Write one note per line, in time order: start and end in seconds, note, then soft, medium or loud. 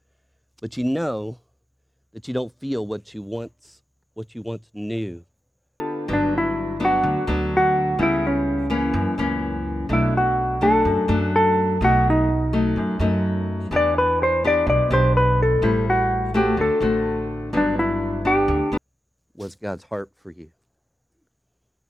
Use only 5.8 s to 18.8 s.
5.80 6.06 D3 medium
5.80 6.05 B3 medium
5.80 6.05 F4 medium
5.80 6.05 A4 medium
6.08 7.00 G1 medium
6.08 7.01 G2 medium
6.08 6.76 F#3 medium
6.08 6.76 B3 soft
6.08 6.76 D4 medium
6.13 6.35 D4 medium
6.38 6.84 E4 loud
6.80 7.24 F#3 medium
6.80 7.24 B3 medium
6.80 7.24 D4 medium
6.85 7.56 F#4 loud
7.03 7.14 D2 loud
7.03 7.97 D3 soft
7.27 7.95 D2 medium
7.27 7.95 F#3 medium
7.27 7.95 B3 medium
7.27 7.96 D4 medium
7.57 7.99 F#4 loud
7.98 8.90 C#2 medium
7.98 8.92 C#3 medium
7.98 8.66 G3 medium
7.98 8.67 B3 medium
7.98 8.67 E4 medium
8.03 8.25 E4 loud
8.27 9.64 C#4 medium
8.70 9.14 E3 medium
8.70 9.14 A#3 medium
8.70 9.14 C#4 medium
8.94 9.05 F#2 loud
8.94 9.87 F#2 medium
9.18 9.86 C#2 medium
9.18 9.86 E3 medium
9.18 9.86 A#3 medium
9.18 9.86 C#4 medium
9.89 10.81 B1 loud
9.89 10.82 B2 medium
9.89 10.57 F#3 soft
9.89 10.57 A3 soft
9.89 10.58 D4 medium
9.93 10.16 E4 loud
10.17 10.64 F#4 loud
10.61 11.05 F#3 medium
10.61 11.05 A3 medium
10.61 11.05 D4 medium
10.61 11.35 A4 medium
10.85 10.96 F#2 medium
10.85 11.78 F#2 medium
11.08 11.76 F#2 medium
11.08 11.76 F#3 medium
11.08 11.76 A3 medium
11.08 11.77 D4 medium
11.36 11.83 A4 loud
11.81 12.72 B1 medium
11.81 12.74 B2 medium
11.81 12.29 F#3 medium
11.81 12.29 A3 medium
11.81 12.29 D#4 medium
11.81 12.07 F#4 loud
12.10 13.46 D#4 medium
12.53 12.96 F#3 medium
12.53 12.96 A3 medium
12.53 12.97 D#4 medium
12.76 12.87 F#2 medium
12.76 13.69 F#2 medium
12.99 13.67 F#2 loud
12.99 13.68 F#3 medium
12.99 13.68 A3 medium
12.99 13.68 D#4 medium
13.71 14.62 E2 loud
13.71 14.64 E3 medium
13.71 14.39 B3 soft
13.71 14.39 D4 soft
13.71 14.40 G4 medium
13.76 13.98 D5 loud
13.98 14.21 B4 medium
14.23 14.45 C5 medium
14.44 14.87 B3 medium
14.44 14.87 D4 medium
14.44 14.88 G4 medium
14.44 14.68 D5 medium
14.67 14.78 B1 loud
14.67 15.60 B2 medium
14.67 14.93 D5 medium
14.90 15.58 B1 loud
14.90 15.58 B3 medium
14.90 15.58 D4 medium
14.90 15.59 G4 medium
14.90 15.16 C5 medium
15.17 15.40 B4 medium
15.42 15.89 A4 medium
15.62 16.53 A1 medium
15.62 16.55 A2 medium
15.62 16.30 G3 medium
15.62 16.30 C4 medium
15.62 16.30 E4 medium
15.90 16.36 F#4 medium
16.34 16.78 A3 medium
16.34 16.78 C4 medium
16.34 16.78 F#4 medium
16.34 16.60 G4 medium
16.57 16.68 D2 medium
16.57 17.51 D3 medium
16.61 17.27 A4 medium
16.80 17.48 A1 medium
16.80 17.49 A3 medium
16.80 17.49 C4 medium
16.80 17.49 F#4 medium
17.53 18.44 G1 medium
17.53 18.46 G2 medium
17.53 18.21 F#3 medium
17.53 18.21 B3 medium
17.53 18.21 D4 medium
17.57 17.79 D4 medium
17.79 18.27 E4 medium
18.25 18.69 B3 medium
18.25 18.68 D4 medium
18.25 18.78 G4 medium
18.48 18.59 D2 loud
18.48 18.78 D3 medium
18.72 18.78 D2 medium
18.72 18.78 B3 medium
18.72 18.78 D4 medium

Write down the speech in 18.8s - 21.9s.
was God's heart for you.